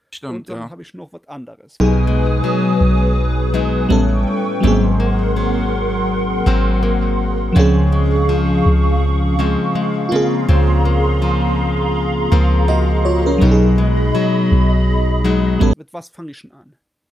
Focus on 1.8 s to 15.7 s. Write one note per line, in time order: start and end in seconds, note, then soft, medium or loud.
1.80 2.41 B1 loud
1.80 3.90 B2 medium
1.80 3.85 F#3 medium
1.80 3.86 B3 medium
1.80 3.54 D#4 medium
1.80 3.87 D#4 medium
1.80 3.91 G#4 medium
1.80 4.61 B4 medium
1.80 3.86 G#5 medium
1.80 3.88 D#6 medium
2.07 3.53 G#3 medium
2.44 3.53 F#3 medium
2.81 3.86 B1 medium
3.54 3.99 F#3 medium
3.54 3.99 G#3 medium
3.54 3.99 D#4 medium
3.89 4.25 A1 loud
3.89 4.63 A2 medium
3.89 4.63 G3 medium
3.89 4.63 B3 medium
3.89 4.64 C#4 medium
3.89 4.64 A4 medium
3.89 4.63 G5 medium
3.89 4.63 C#6 medium
4.60 6.42 G#1 loud
4.60 7.56 G#2 medium
4.60 7.51 F#3 medium
4.60 7.52 A#3 medium
4.60 6.47 C4 medium
4.60 7.53 A#4 medium
4.60 7.53 F#5 medium
4.60 7.53 C6 medium
4.65 7.53 C4 medium
4.65 7.54 G#4 medium
5.00 6.46 A#3 medium
5.36 6.45 F#3 medium
6.46 7.52 G#1 loud
6.46 7.64 F#3 medium
6.46 6.81 A#3 medium
6.46 7.56 C4 medium
6.83 7.64 A#3 medium
7.53 8.62 C#2 loud
7.53 10.11 C#3 medium
7.53 10.06 F3 medium
7.53 10.08 C4 medium
7.53 9.40 C4 medium
7.53 10.10 G#4 medium
7.53 13.37 F5 medium
7.53 10.10 C#6 medium
7.57 10.09 C#4 medium
7.57 10.10 G#4 medium
7.92 9.39 G#3 medium
8.29 9.38 F3 medium
8.66 9.57 C#2 loud
9.39 11.21 F3 medium
9.39 9.75 G#3 medium
9.39 10.49 C4 medium
9.75 10.85 G#3 medium
10.09 10.47 C#3 medium
10.09 13.00 A#3 medium
10.09 12.99 F4 medium
10.09 15.57 G#4 medium
10.09 13.38 A#5 medium
10.09 13.38 C6 medium
10.13 12.28 C4 medium
10.13 12.29 G#4 medium
10.49 12.28 C#2 loud
10.49 13.41 C#3 medium
10.49 12.32 C4 medium
10.85 12.31 A#3 medium
11.22 12.30 F3 medium
12.32 13.38 C#2 loud
12.32 13.50 F3 medium
12.32 12.67 A#3 medium
12.32 13.42 C4 medium
12.68 13.50 A#3 medium
12.68 13.04 F#4 medium
12.68 13.03 D#5 medium
13.05 13.25 F4 medium
13.05 13.25 C#5 medium
13.26 13.61 C#4 medium
13.26 13.61 A#4 medium
13.38 14.12 B1 loud
13.38 15.61 B2 medium
13.38 15.55 F#3 medium
13.38 15.56 B3 medium
13.38 15.24 D#4 medium
13.38 15.59 D#5 medium
13.38 15.59 B5 medium
13.43 15.57 D#4 medium
13.43 13.51 G4 medium
13.51 15.62 G#4 medium
13.78 15.24 G#3 medium
14.15 15.23 F#3 medium
14.52 15.57 B1 loud
15.25 15.69 F#3 medium
15.25 15.70 G#3 medium
15.25 15.70 D#4 medium
15.59 15.73 A1 loud
15.59 15.73 A2 medium
15.59 15.73 G3 medium
15.59 15.73 B3 medium
15.59 15.73 C#4 medium
15.59 15.73 G4 medium
15.59 15.73 A4 medium
15.59 15.73 C#5 medium
15.59 15.73 B5 medium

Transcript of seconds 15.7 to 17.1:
Mit was fange ich schon an?